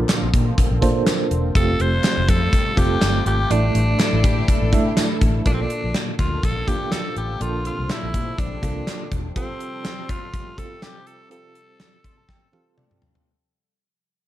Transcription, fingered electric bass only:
0, 0, Header, 1, 2, 480
1, 0, Start_track
1, 0, Tempo, 487805
1, 1529, Time_signature, 4, 2, 24, 8
1, 14049, End_track
2, 0, Start_track
2, 0, Title_t, "Fingered electric bass"
2, 0, Program_c, 0, 33
2, 218, Note_on_c, 0, 34, 100
2, 300, Note_off_c, 0, 34, 0
2, 331, Note_on_c, 0, 46, 99
2, 510, Note_off_c, 0, 46, 0
2, 701, Note_on_c, 0, 34, 94
2, 782, Note_off_c, 0, 34, 0
2, 808, Note_on_c, 0, 46, 102
2, 988, Note_off_c, 0, 46, 0
2, 1288, Note_on_c, 0, 28, 89
2, 1468, Note_off_c, 0, 28, 0
2, 1527, Note_on_c, 0, 29, 108
2, 1708, Note_off_c, 0, 29, 0
2, 1767, Note_on_c, 0, 29, 93
2, 1948, Note_off_c, 0, 29, 0
2, 2139, Note_on_c, 0, 29, 108
2, 2221, Note_off_c, 0, 29, 0
2, 2248, Note_on_c, 0, 41, 109
2, 2428, Note_off_c, 0, 41, 0
2, 2728, Note_on_c, 0, 29, 94
2, 2908, Note_off_c, 0, 29, 0
2, 2968, Note_on_c, 0, 31, 94
2, 3149, Note_off_c, 0, 31, 0
2, 3205, Note_on_c, 0, 32, 96
2, 3387, Note_off_c, 0, 32, 0
2, 3447, Note_on_c, 0, 33, 115
2, 3628, Note_off_c, 0, 33, 0
2, 3688, Note_on_c, 0, 33, 108
2, 3869, Note_off_c, 0, 33, 0
2, 4062, Note_on_c, 0, 33, 97
2, 4143, Note_off_c, 0, 33, 0
2, 4171, Note_on_c, 0, 45, 96
2, 4351, Note_off_c, 0, 45, 0
2, 4542, Note_on_c, 0, 33, 98
2, 4651, Note_on_c, 0, 45, 95
2, 4665, Note_off_c, 0, 33, 0
2, 4830, Note_off_c, 0, 45, 0
2, 5132, Note_on_c, 0, 33, 88
2, 5311, Note_off_c, 0, 33, 0
2, 5370, Note_on_c, 0, 34, 97
2, 5550, Note_off_c, 0, 34, 0
2, 5745, Note_on_c, 0, 34, 82
2, 5824, Note_off_c, 0, 34, 0
2, 6091, Note_on_c, 0, 38, 84
2, 6270, Note_off_c, 0, 38, 0
2, 6330, Note_on_c, 0, 34, 81
2, 6510, Note_off_c, 0, 34, 0
2, 7049, Note_on_c, 0, 33, 75
2, 7229, Note_off_c, 0, 33, 0
2, 7288, Note_on_c, 0, 34, 92
2, 7567, Note_off_c, 0, 34, 0
2, 7661, Note_on_c, 0, 36, 82
2, 7742, Note_off_c, 0, 36, 0
2, 7903, Note_on_c, 0, 34, 84
2, 7983, Note_off_c, 0, 34, 0
2, 8012, Note_on_c, 0, 46, 85
2, 8191, Note_off_c, 0, 46, 0
2, 8249, Note_on_c, 0, 34, 85
2, 8429, Note_off_c, 0, 34, 0
2, 8489, Note_on_c, 0, 36, 77
2, 8669, Note_off_c, 0, 36, 0
2, 8969, Note_on_c, 0, 28, 76
2, 9149, Note_off_c, 0, 28, 0
2, 14049, End_track
0, 0, End_of_file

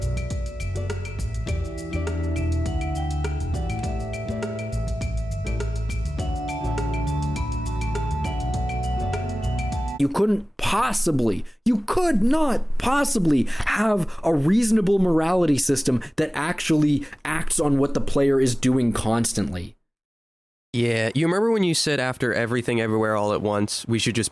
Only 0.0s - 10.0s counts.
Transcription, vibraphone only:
0, 0, Header, 1, 2, 480
1, 0, Start_track
1, 0, Key_signature, 2, "major"
1, 0, Tempo, 588235
1, 1211, Time_signature, 4, 2, 24, 8
1, 8155, End_track
2, 0, Start_track
2, 0, Title_t, "Vibraphone"
2, 0, Program_c, 0, 11
2, 0, Note_on_c, 0, 74, 89
2, 458, Note_off_c, 0, 74, 0
2, 1932, Note_on_c, 0, 76, 105
2, 2155, Note_off_c, 0, 76, 0
2, 2172, Note_on_c, 0, 78, 109
2, 2419, Note_off_c, 0, 78, 0
2, 2420, Note_on_c, 0, 79, 121
2, 2897, Note_on_c, 0, 78, 96
2, 2910, Note_off_c, 0, 79, 0
2, 3141, Note_off_c, 0, 78, 0
2, 3144, Note_on_c, 0, 76, 99
2, 4065, Note_off_c, 0, 76, 0
2, 5052, Note_on_c, 0, 78, 114
2, 5288, Note_on_c, 0, 81, 114
2, 5299, Note_off_c, 0, 78, 0
2, 5736, Note_off_c, 0, 81, 0
2, 5768, Note_on_c, 0, 81, 107
2, 5877, Note_off_c, 0, 81, 0
2, 6010, Note_on_c, 0, 83, 115
2, 6234, Note_off_c, 0, 83, 0
2, 6251, Note_on_c, 0, 81, 102
2, 6474, Note_off_c, 0, 81, 0
2, 6491, Note_on_c, 0, 81, 110
2, 6736, Note_on_c, 0, 78, 107
2, 6738, Note_off_c, 0, 81, 0
2, 7204, Note_off_c, 0, 78, 0
2, 7214, Note_on_c, 0, 78, 99
2, 7435, Note_off_c, 0, 78, 0
2, 7450, Note_on_c, 0, 76, 100
2, 7558, Note_off_c, 0, 76, 0
2, 7691, Note_on_c, 0, 78, 107
2, 7933, Note_on_c, 0, 81, 112
2, 7938, Note_off_c, 0, 78, 0
2, 8155, Note_off_c, 0, 81, 0
2, 8155, End_track
0, 0, End_of_file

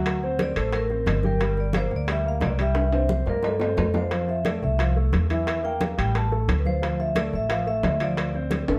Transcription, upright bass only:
0, 0, Header, 1, 2, 480
1, 0, Start_track
1, 0, Key_signature, -1, "minor"
1, 0, Tempo, 338409
1, 78, Time_signature, 4, 2, 24, 8
1, 12461, End_track
2, 0, Start_track
2, 0, Title_t, "Upright bass"
2, 0, Program_c, 0, 32
2, 0, Note_on_c, 0, 38, 78
2, 718, Note_off_c, 0, 38, 0
2, 794, Note_on_c, 0, 33, 84
2, 1464, Note_off_c, 0, 33, 0
2, 1511, Note_on_c, 0, 31, 85
2, 2631, Note_off_c, 0, 31, 0
2, 2711, Note_on_c, 0, 38, 76
2, 3381, Note_off_c, 0, 38, 0
2, 3432, Note_on_c, 0, 36, 81
2, 4552, Note_off_c, 0, 36, 0
2, 4629, Note_on_c, 0, 43, 81
2, 5300, Note_off_c, 0, 43, 0
2, 5353, Note_on_c, 0, 41, 75
2, 6472, Note_off_c, 0, 41, 0
2, 6559, Note_on_c, 0, 36, 82
2, 7226, Note_off_c, 0, 36, 0
2, 7285, Note_on_c, 0, 40, 80
2, 8399, Note_off_c, 0, 40, 0
2, 8482, Note_on_c, 0, 33, 85
2, 9148, Note_off_c, 0, 33, 0
2, 9193, Note_on_c, 0, 38, 86
2, 10314, Note_off_c, 0, 38, 0
2, 10394, Note_on_c, 0, 33, 83
2, 11065, Note_off_c, 0, 33, 0
2, 11107, Note_on_c, 0, 38, 75
2, 12231, Note_off_c, 0, 38, 0
2, 12315, Note_on_c, 0, 33, 80
2, 12461, Note_off_c, 0, 33, 0
2, 12461, End_track
0, 0, End_of_file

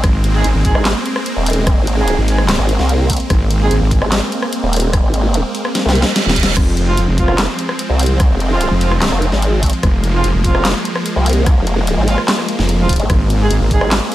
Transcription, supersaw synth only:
0, 0, Header, 1, 2, 480
1, 0, Start_track
1, 0, Key_signature, -4, "minor"
1, 0, Tempo, 408163
1, 42, Time_signature, 4, 2, 24, 8
1, 16632, End_track
2, 0, Start_track
2, 0, Title_t, "Supersaw synth"
2, 0, Program_c, 0, 81
2, 0, Note_on_c, 0, 56, 72
2, 0, Note_on_c, 0, 60, 91
2, 42, Note_on_c, 0, 58, 75
2, 7676, Note_off_c, 0, 56, 0
2, 7676, Note_off_c, 0, 58, 0
2, 7676, Note_off_c, 0, 60, 0
2, 7723, Note_on_c, 0, 53, 82
2, 7723, Note_on_c, 0, 56, 78
2, 7723, Note_on_c, 0, 60, 88
2, 11524, Note_off_c, 0, 60, 0
2, 11562, Note_on_c, 0, 58, 91
2, 15356, Note_off_c, 0, 53, 0
2, 15403, Note_on_c, 0, 60, 89
2, 16632, Note_off_c, 0, 56, 0
2, 16632, Note_off_c, 0, 58, 0
2, 16632, Note_off_c, 0, 60, 0
2, 16632, End_track
0, 0, End_of_file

